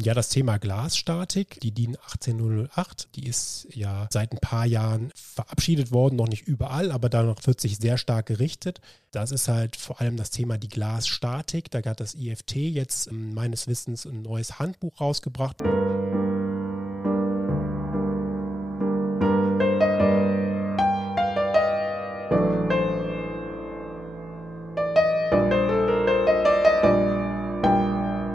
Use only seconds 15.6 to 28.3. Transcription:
<<
  \new Staff \with { instrumentName = "Grand piano" } { \time 4/4 \key g \minor \tempo 4 = 77 bes'2. r4 | bes'8 c''16 ees''16 d''4 g''8 f''16 d''16 ees''4 | d''8 c''2~ c''8. d''16 ees''8 | d''16 c''16 a'16 bes'16 c''16 ees''16 d''16 ees''16 d''4 g''4 | }
  \new Staff \with { instrumentName = "Grand piano" } { \clef bass \time 4/4 \key g \minor g,8 <g bes d'>4 <g bes d'>8 d,8 <g bes d'>4 <g bes d'>8 | <g, g bes d'>4 <g, g bes d'>2. | <a,, fis a d'>1 | <bes,, g d'>2 <bes,, g d'>4 <bes,, g d'>4 | }
>>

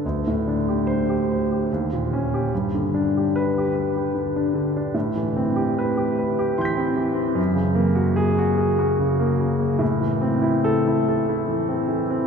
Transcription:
\new Staff \with { instrumentName = "Grand piano" } { \time 3/4 \key a \dorian \tempo 4 = 73 << { r4 c''8 r4 r16 g'16 | r4 b'8 r4. | r4 b'8 r8 <c''' g''' b'''>4 | r4 gis'8 r4. |
r4 a'8 r4. | } \\ { d,16 a,16 d'16 g'8 g'16 c''16 g'16 ees,16 bes,16 des'8 | g,16 d16 d'16 g'8 g'16 b'16 g'16 d16 d'16 d16 d'16 | a,16 e16 c'16 g'8 g'16 b'16 g'16 e16 c'16 e16 c'16 | fis,16 cis16 ais16 fis'8 fis'16 gis'16 fis'16 cis16 ais16 cis16 ais16 |
a,16 e16 c'16 e'8 e'16 a'16 e'16 e16 c'16 e16 c'16 | } >> }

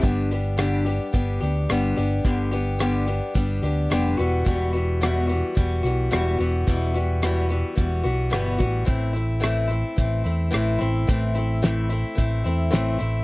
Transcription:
<<
  \new Staff \with { instrumentName = "Steel-string acoustic guitar" } { \time 4/4 \key g \major \tempo 4 = 109 <g, d g b d' g'>8 <g b d' g'>8 <g, d g b d' g'>8 <g b d' g'>8 <g b d' g'>8 <g b d' g'>8 <g, d g b d' g'>8 <g b d' g'>8 | <g, d g b d' g'>8 <g b d' g'>8 <g, d g b d' g'>8 <g b d' g'>8 <g b d' g'>8 <g b d' g'>8 <g, d g b d' g'>8 <e g b fis'>8 | <e, b, e g b fis'>8 <e g b fis'>8 <e, b, e g b fis'>8 <e g b fis'>8 <e g b fis'>8 <e g b fis'>8 <e, b, e g b fis'>8 <e g b fis'>8 | <e, b, e g b fis'>8 <e g b fis'>8 <e, b, e g b fis'>8 <e g b fis'>8 <e g b fis'>8 <e g b fis'>8 <e, b, e g b fis'>8 <e g b fis'>8 |
<a, e a c' e'>8 <a c' e'>8 <a, e a c' e'>8 <a c' e'>8 <e a c' e'>8 <a c' e'>8 <a, e a c' e'>8 <a c' e'>8 | <a, e a c' e'>8 <a c' e'>8 <a, e a c' e'>8 <a c' e'>8 <e a c' e'>8 <a c' e'>8 <a, e a c' e'>8 <a c' e'>8 | }
  \new Staff \with { instrumentName = "Fingered electric bass" } { \clef bass \time 4/4 \key g \major g,,2 g,,8 d,8 g,,8 g,,8 | g,,2 g,,8 d,8 f,,8 e,,8 | e,,2 e,,8 b,,8 e,,8 e,,8 | e,,2 e,,8 b,,8 g,,8 a,,8 |
a,,2 a,,8 e,8 a,,8 a,,8 | a,,2 a,,8 e,8 a,,8 a,,8 | }
  \new DrumStaff \with { instrumentName = "Drums" } \drummode { \time 4/4 <hh bd>8 hh8 <hh ss>8 hh8 <hh bd>8 hh8 <hh ss>8 hh8 | <hh bd>8 hh8 <hh ss>8 hh8 <hh bd>8 hh8 <hh ss>8 hh8 | <hh bd>8 hh8 <hh ss>8 hh8 <hh bd>8 hh8 <hh ss>8 hh8 | <hh bd>8 hh8 <hh ss>8 hh8 <hh bd>8 hh8 <hh ss>8 <hh bd>8 |
<hh bd>8 hh8 <hh ss>8 hh8 <hh bd>8 hh8 <hh ss>8 hh8 | <hh bd>8 hh8 <hh sn>8 hh8 <hh bd>8 hh8 <hh sn>8 hh8 | }
>>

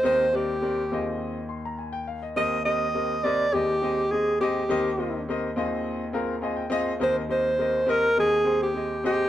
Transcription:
<<
  \new Staff \with { instrumentName = "Alto saxophone" } { \time 4/4 \key ees \major \tempo 4 = 103 c''8 g'4. r2 | ees''8 ees''4 d''8 g'4 aes'8 g'8~ | g'4 r2. | c''8 c''4 bes'8 aes'8. g'8. g'8 | }
  \new Staff \with { instrumentName = "Grand piano" } { \time 4/4 \key ees \major << { r2 r8 c'''16 bes''16 aes''16 g''16 f''16 ees''16~ | ees''16 r2. r8. | r2 r8 bes''8 aes''16 g''16 f''8 | r1 | } \\ { <c' g' bes' ees''>8 <c' g' bes' d''>8 <c' g' bes' d''>8 <c' f' aes' ees''>4 r4. | <c' g' bes' ees''>8 <c' g' bes' ees''>8 <c' g' bes' ees''>8 <c' g' bes' ees''>8 <c' g' aes' ees''>8 <c' g' aes' ees''>8 <c' g' aes' ees''>8 <c' g' aes' ees''>8 | <c' g' bes' ees''>8 <c' g' bes' ees''>8 <c' g' bes' ees''>8 <c' f' aes' ees''>4 <c' f' aes' bes'>8 <c' f' aes' ees''>8 <c' f' aes' ees''>8 | <c' g' bes' ees''>8 <c' g' bes' ees''>8 <c' g' bes' ees''>8 <c' g' bes' ees''>8 <c' g' aes' ees''>8 <c' g' aes' c''>8 <c' g' aes' ees''>8 <c' g' aes' ees''>8 | } >> }
  \new Staff \with { instrumentName = "Grand piano" } { \clef bass \time 4/4 \key ees \major <ees, ees>4. <ees, ees>2~ <ees, ees>8 | <ees, ees>2 <ees, ees>2 | <ees, ees>4. <ees, ees>2~ <ees, ees>8 | <ees, ees>2 <ees, ees>2 | }
>>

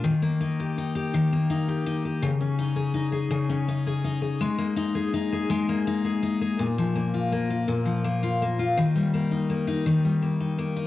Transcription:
\new Staff \with { instrumentName = "Steel-string acoustic guitar" } { \time 6/8 \key ees \major \tempo 4. = 55 ees16 bes16 ees'16 g'16 ees'16 g'16 ees16 bes16 ees'16 g'16 ees'16 g'16 | des16 des'16 ees'16 aes'16 ees'16 aes'16 des16 des'16 ees'16 aes'16 ees'16 aes'16 | aes16 bes16 ees'16 aes'16 ees'16 aes'16 aes16 bes16 ees'16 aes'16 ees'16 aes'16 | bes,16 f16 bes16 f'16 bes16 f'16 bes,16 f16 bes16 f'16 bes16 f'16 |
ees16 g16 bes16 ees'16 bes16 ees'16 ees16 g16 bes16 ees'16 bes16 ees'16 | }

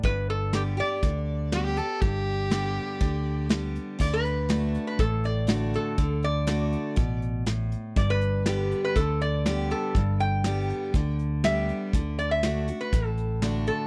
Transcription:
<<
  \new Staff \with { instrumentName = "Resonator guitar played with a steel bar" } { \time 4/4 \key d \major \tempo 4 = 121 b'8 a'8 g'8 d''2~ d''8~ | d''2. r4 | d''16 b'4. b'16 a'8 d''4 a'8~ | a'8 d''2 r4. |
d''16 b'4. b'16 a'8 d''4 a'8~ | a'8 g''2 r8 e''4~ | e''8 d''16 e''4 b'8 a'4~ a'16 a'8 | }
  \new Staff \with { instrumentName = "Fiddle" } { \time 4/4 \key d \major r2. fis'16 g'16 a'8 | g'2. r4 | r1 | r1 |
r1 | r1 | r1 | }
  \new Staff \with { instrumentName = "Steel-string acoustic guitar" } { \time 4/4 \key d \major << { r4 <d g b g'>8 <b g'>8 r4 <d g b g'>8 <b g'>8 | r4 <d g b g'>4 r4 <d g b g'>4 | r4 <d a d' fis'>4 r4 <d a d' fis'>4 | r4 <d a d' fis'>4 r2 |
r4 <d g b g'>4 r4 <d g b g'>4 | r4 <d g b g'>4 r4 <d g b g'>4 | r4 <d a d' fis'>8 <d' fis'>8 r4 <d a d' fis'>4 | } \\ { g,2 d2 | g,2 d2 | d2 a,2 | d2 b,4 a,4 |
g,2 d2 | g,2 d2 | d2 a,2 | } >> }
  \new Staff \with { instrumentName = "Fingered electric bass" } { \clef bass \time 4/4 \key d \major g,,2 d,2 | g,,2 d,2 | d,2 a,,2 | d,2 a,,2 |
g,,2 d,2 | g,,2 d,2 | d,2 a,,2 | }
  \new DrumStaff \with { instrumentName = "Drums" } \drummode { \time 4/4 <hh bd>4 <hh sn>4 <hh bd>4 <hh sn>8 hh8 | <hh bd>4 <hh sn>4 <hh bd>4 <hh sn>8 hh8 | <cymc bd>8 hh8 <hh sn>8 hh8 <hh bd>8 hh8 <hh sn>8 hh8 | <hh bd>8 hh8 <hh sn>8 hh8 <hh bd>8 hh8 <hh sn>8 hh8 |
<hh bd>8 hh8 <hh sn>8 hh8 <hh bd>8 hh8 <hh sn>8 hh8 | <hh bd>8 hh8 <hh sn>8 hh8 <hh bd>8 hh8 <hh sn>8 hh8 | <hh bd>8 hh8 <hh sn>8 hh8 <hh bd>8 hh8 <hh sn>8 hh8 | }
>>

